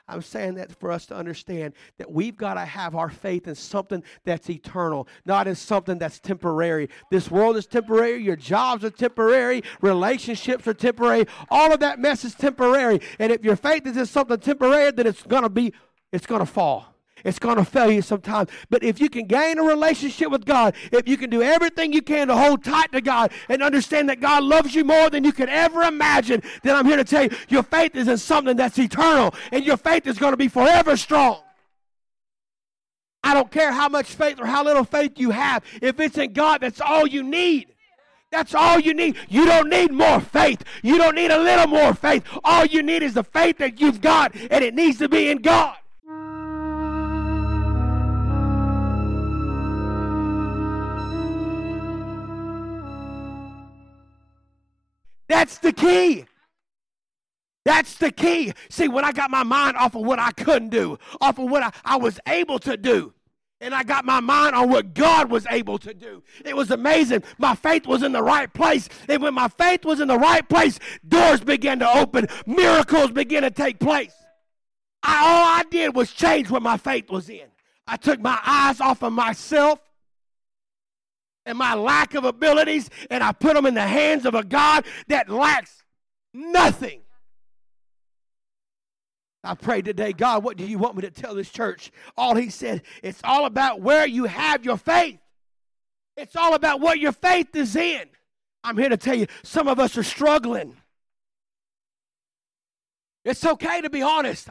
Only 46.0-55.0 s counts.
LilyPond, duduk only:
\new Staff \with { instrumentName = "Duduk" } { \time 4/4 \key cis \minor \tempo 4 = 53 dis'4. b8 cis'8. r16 dis'4 | dis'8 e'4 e'8 cis'4 r4 | }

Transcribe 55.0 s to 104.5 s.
That's the key. That's the key. See, when I got my mind off of what I couldn't do, off of what I, I was able to do, and I got my mind on what God was able to do. It was amazing. My faith was in the right place. And when my faith was in the right place, doors began to open, miracles began to take place. I, all I did was change what my faith was in. I took my eyes off of myself and my lack of abilities, and I put them in the hands of a God that lacks nothing. I pray today, God, what do you want me to tell this church? All he said, it's all about where you have your faith. It's all about what your faith is in. I'm here to tell you, some of us are struggling. It's okay to be honest.